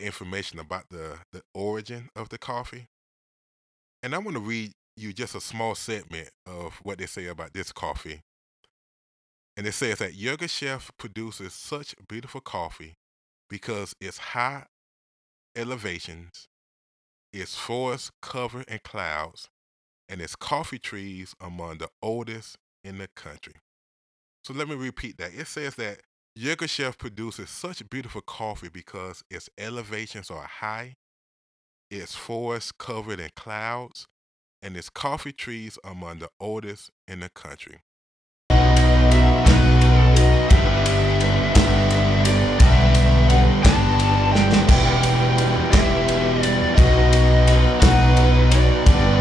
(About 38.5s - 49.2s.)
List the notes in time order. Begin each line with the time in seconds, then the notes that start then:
Already playing: B1 B2 D#3 F#3 B3 D#4 F#4 B4 D#5
38.77 ride
39.11 F#3 B3 F#4 E5, ride
39.45 B1 B2 F#3 B3 D#4 F#4 B4, kick, snare, ride
39.81 ride
39.99 A4
40.15 B3 D#4 F#4 D#5, ride
40.50 G1 G2 D3 G3 B3 D4 G4 B4 E5, kick, ride
40.86 ride
41.20 G3 B3 D4 G4, ride
41.54 G1 D3 B3 D4 G4 E5, kick, snare, ride
41.58 G2 G3
41.90 ride
42.25 G3 B3 D4 G4 D5, ride
42.59 B1 G2 D3 G3 B3 D4 G4 E5, kick, ride
42.95 ride
43.28 G3 B3 F#5, ride
43.32 D4 G4
43.63 G1 G2 D3 G3 B3 D4 G4 A5, kick, snare, ride
44.00 ride
44.33 G3 B3 D4 G4 G5, snare
44.53 snare
44.66 E1 E2 B2 E3 G3 B3 E4 G4 B4, kick, crash, ride
45.03 ride
45.36 E3 G3 E4 G4, ride
45.71 E1 E2 B2 E3 G3 E4 G4 E5, kick, snare, ride
46.08 ride
46.41 E3 G3 E4 G4 D5, ride
46.75 B1 B2 F#3 B3 D#4 F#4 B4 D#5, kick, ride
46.79 F#4
47.13 ride
47.47 F#3 B3 D#4 F#4, ride
47.80 B1 B2 F#3 B3 D#4 F#4 B4, kick, snare, ride
48.17 ride
48.50 B3 D#4 F#4 D5, ride
48.85 G1 G2 D3 G3 B3 D4 G4 B4, kick, ride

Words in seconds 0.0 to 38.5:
information about the, the origin of the coffee. And I want to read you just a small segment of what they say about this coffee. And it says that Yirgacheffe produces such beautiful coffee because its high elevations, its forests covered in clouds, and its coffee trees among the oldest in the country. So let me repeat that. It says that Yirgacheffe produces such beautiful coffee because its elevations are high, its forests covered in clouds, and its coffee trees among the oldest in the country.